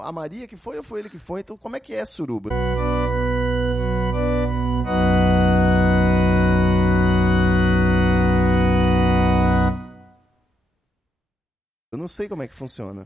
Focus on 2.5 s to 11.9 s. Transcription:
2.50 4.82 B1 medium
2.50 4.82 B2 medium
2.50 2.73 F#3 soft
2.50 4.10 B4 medium
2.77 3.05 B3 soft
2.77 3.05 D4 medium
3.10 3.71 B3 soft
3.77 4.10 F#3 medium
4.13 4.44 B3 soft
4.13 4.44 D4 soft
4.49 4.80 B3 soft
4.85 9.68 B1 medium
4.85 9.68 F#2 medium
4.85 9.68 F#3 medium
4.85 9.68 B3 medium
4.85 9.68 D#4 medium
4.85 9.68 F#4 medium

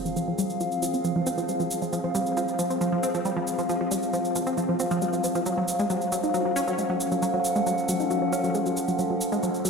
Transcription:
0.00 9.69 F3 medium
0.00 5.46 C4 medium
0.00 5.46 G#4 medium
0.00 5.46 F5 medium
0.00 sub drop medium
0.05 0.08 F3 medium
0.05 shaker soft
0.16 0.21 F3 medium
0.16 shaker soft
0.28 0.33 F3 medium
0.38 0.44 G3 medium
0.38 shaker medium
0.50 shaker soft
0.60 0.66 F3 medium
0.60 shaker soft
0.72 shaker soft
0.82 0.88 F3 medium
0.82 shaker medium
0.94 1.01 C4 medium
0.94 shaker soft
1.04 1.12 F3 medium
1.04 shaker soft
1.16 1.21 F3 medium
1.26 1.32 C4 loud
1.26 shaker medium
1.38 1.43 F3 medium
1.38 shaker soft
1.49 1.54 G3 medium
1.49 shaker soft
1.60 1.63 F3 medium
1.60 shaker soft
1.71 shaker medium
1.82 1.85 F3 medium
1.82 shaker soft
1.93 1.98 F3 medium
1.93 shaker soft
2.04 2.09 F3 medium
2.15 2.20 G3 loud
2.15 shaker medium
2.26 shaker soft
2.37 2.42 F3 medium
2.37 shaker soft
2.48 shaker soft
2.59 2.64 F3 medium
2.59 shaker medium
2.70 2.78 C4 medium
2.70 shaker soft
2.81 2.89 F3 medium
2.81 shaker soft
2.92 2.97 F3 medium
3.03 3.08 C4 medium
3.03 shaker medium
3.15 3.19 F3 medium
3.15 shaker soft
3.25 3.30 G3 medium
3.25 shaker soft
3.37 3.39 F3 medium
3.47 shaker medium
3.58 3.61 F3 medium
3.58 shaker soft
3.69 3.74 F3 medium
3.69 shaker soft
3.81 3.86 F3 medium
3.91 3.97 G3 loud
3.91 shaker medium
4.03 shaker soft
4.13 4.19 F3 medium
4.13 shaker soft
4.25 shaker soft
4.35 4.41 F3 medium
4.35 shaker medium
4.47 4.54 C4 medium
4.47 shaker soft
4.58 4.65 F3 medium
4.58 shaker soft
4.69 4.74 F3 medium
4.80 4.85 C4 medium
4.80 shaker medium
4.91 4.98 F3 loud
4.91 shaker soft
5.02 5.07 G3 medium
5.02 shaker soft
5.13 5.18 F3 medium
5.13 shaker soft
5.24 5.27 F3 medium
5.24 shaker medium
5.35 5.40 F3 loud
5.35 shaker soft
5.46 5.51 F#3 medium
5.46 9.69 C#4 medium
5.46 shaker soft
5.57 5.62 F#3 medium
5.57 9.69 F#5 medium
5.66 9.69 A4 medium
5.66 shaker medium
5.79 5.84 G#3 loud
5.79 shaker soft
5.90 5.95 F#3 medium
5.90 shaker soft
6.01 shaker soft
6.12 6.17 F#3 medium
6.12 shaker medium
6.23 6.31 D#4 medium
6.23 shaker soft
6.34 6.42 F#3 medium
6.34 shaker soft
6.45 6.50 F#3 medium
6.56 6.61 C#4 loud
6.56 shaker medium
6.67 6.72 F#3 medium
6.67 shaker soft
6.78 6.83 G#3 medium
6.78 shaker soft
6.90 6.92 F#3 medium
7.00 shaker medium
7.12 7.15 F#3 medium
7.12 shaker soft
7.22 7.27 F#3 medium
7.22 shaker soft
7.34 7.39 F#3 medium
7.44 shaker medium
7.56 7.61 G#3 loud
7.56 shaker soft
7.66 7.72 F#3 medium
7.66 shaker soft
7.78 shaker soft
7.88 7.94 F#3 medium
7.88 shaker medium
8.00 8.07 D#4 medium
8.00 shaker soft
8.11 8.18 F#3 medium
8.11 shaker soft
8.22 8.27 F#3 medium
8.33 8.38 C#4 medium
8.33 shaker medium
8.44 8.49 F#3 medium
8.44 shaker soft
8.55 8.60 G#3 medium
8.55 shaker soft
8.66 8.69 F#3 medium
8.66 shaker soft
8.77 shaker medium
8.88 8.91 F#3 medium
8.88 shaker soft
8.99 9.04 F#3 medium
8.99 riser medium
8.99 shaker soft
9.10 9.15 F#3 medium
9.21 shaker medium
9.32 9.37 G#3 loud
9.32 shaker soft
9.43 9.48 F#3 medium
9.43 shaker soft
9.54 shaker soft
9.65 9.69 F#3 medium
9.65 shaker medium

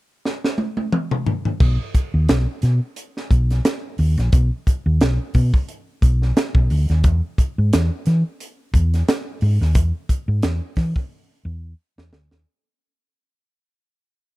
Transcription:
0.25 snare medium
0.44 snare medium
0.58 high tom medium
0.77 high tom medium
0.92 mid tom loud
1.11 mid tom medium
1.26 floor tom loud
1.45 floor tom medium
1.60 1.76 B1 loud
1.60 kick loud
1.60 crash medium
1.95 kick medium
1.95 closed hi-hat medium
2.14 2.26 D#2 medium
2.29 2.45 B1 loud
2.29 snare loud
2.29 closed hi-hat medium
2.62 2.79 B2 loud
2.62 snare soft
2.62 closed hi-hat medium
2.96 closed hi-hat medium
3.17 snare soft
3.31 3.59 B1 medium
3.31 kick medium
3.31 closed hi-hat medium
3.51 snare soft
3.51 closed hi-hat soft
3.65 snare loud
3.65 closed hi-hat loud
3.98 4.15 D#2 medium
3.98 open hi-hat medium
4.18 4.30 A#1 medium
4.18 snare soft
4.18 closed hi-hat medium
4.32 4.48 B1 loud
4.32 kick loud
4.32 closed hi-hat medium
4.67 kick medium
4.67 closed hi-hat medium
4.86 4.98 D#2 medium
5.01 5.17 B1 medium
5.01 snare loud
5.01 closed hi-hat medium
5.34 5.51 B2 loud
5.34 kick medium
5.34 open hi-hat medium
5.54 kick medium
5.69 closed hi-hat medium
6.02 6.30 B1 loud
6.02 kick medium
6.02 closed hi-hat medium
6.22 snare soft
6.37 snare loud
6.37 closed hi-hat medium
6.55 6.67 B1 medium
6.55 kick loud
6.70 6.86 D2 medium
6.70 open hi-hat medium
6.89 7.04 D#2 medium
6.89 snare soft
6.89 closed hi-hat soft
7.04 7.20 E2 loud
7.04 kick loud
7.04 closed hi-hat medium
7.38 kick medium
7.38 closed hi-hat medium
7.58 7.70 G#2 medium
7.73 7.89 E2 medium
7.73 snare loud
7.73 closed hi-hat loud
8.06 8.22 E3 loud
8.06 snare soft
8.06 closed hi-hat medium
8.40 closed hi-hat medium
8.73 9.01 E2 medium
8.73 kick medium
8.73 closed hi-hat medium
8.94 snare soft
8.94 closed hi-hat medium
9.08 snare loud
9.08 closed hi-hat medium
9.41 9.57 G#2 medium
9.41 open hi-hat medium
9.61 9.75 D#2 medium
9.61 snare soft
9.75 9.91 E2 loud
9.75 kick loud
9.75 closed hi-hat medium
10.09 kick medium
10.09 closed hi-hat medium
10.28 10.40 G#2 medium
10.43 10.59 E2 medium
10.43 snare loud
10.43 closed hi-hat medium
10.76 10.92 E3 medium
10.76 kick loud
10.76 snare soft
10.76 open hi-hat medium
10.96 kick medium
11.45 11.72 E2 medium
11.98 12.10 E2 medium
11.98 snare medium
12.12 12.28 D2 medium
12.12 snare loud
12.31 snare medium

